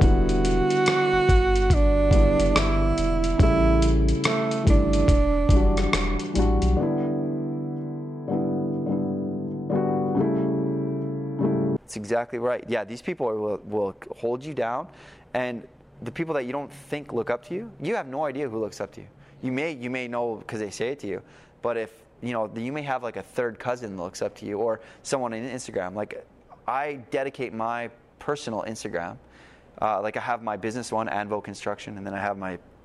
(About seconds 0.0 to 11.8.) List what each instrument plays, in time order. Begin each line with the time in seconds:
0.00 sub bass E1, felt piano D3 G3 B3 E4, kick, closed hi-hat
0.04 tenor saxophone F#4
0.29 closed hi-hat
0.45 closed hi-hat
0.70 closed hi-hat
0.86 cross-stick, closed hi-hat
1.13 sub bass G1
1.29 sub bass G1, kick, closed hi-hat
1.56 closed hi-hat
1.70 kick, closed hi-hat
1.74 tenor saxophone D4
2.10 felt piano D3 G3 B3, kick, closed hi-hat
2.15 felt piano E4
2.39 sub bass F#1, closed hi-hat
2.56 sub bass G1, tenor saxophone E4, cross-stick, closed hi-hat
2.98 sub bass E1, closed hi-hat
3.24 closed hi-hat
3.38 sub bass A1, felt piano C#3 G3 A3, kick, closed hi-hat
3.43 tenor saxophone E4, felt piano E4
3.82 closed hi-hat
4.09 closed hi-hat
4.24 tenor saxophone A3, cross-stick, closed hi-hat
4.51 closed hi-hat
4.63 felt piano E3 G3 A3
4.67 sub bass G1, tenor saxophone D4, felt piano E4, kick, closed hi-hat
4.93 closed hi-hat
5.08 sub bass E1, kick, closed hi-hat
5.49 sub bass F#1, felt piano E3 G3, kick, closed hi-hat
5.54 felt piano D4 F#4
5.77 cross-stick, closed hi-hat
5.93 sub bass E1, cross-stick, closed hi-hat
6.19 closed hi-hat
6.33 sub bass A1, felt piano E3 G3 D4, closed hi-hat
6.39 felt piano F#4
6.62 sub bass B1, closed hi-hat
6.77 felt piano D3 G3 B3
6.82 felt piano E4
8.28 felt piano D3 G3 B3
8.33 felt piano E4
8.86 felt piano D3 G3 B3
8.92 felt piano E4
9.70 felt piano D3 G3 B3
9.75 felt piano F#4
10.15 felt piano C#3 G3 A3
10.20 felt piano E4
11.39 felt piano C#3 G3 A3
11.44 felt piano E4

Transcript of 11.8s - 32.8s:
It's exactly right. Yeah, these people will, will hold you down, and the people that you don't think look up to you, you have no idea who looks up to you. You may you may know because they say it to you, but if you know, you may have like a third cousin that looks up to you, or someone in Instagram. Like, I dedicate my personal Instagram. Uh, like I have my business one, Anvo Construction, and then I have my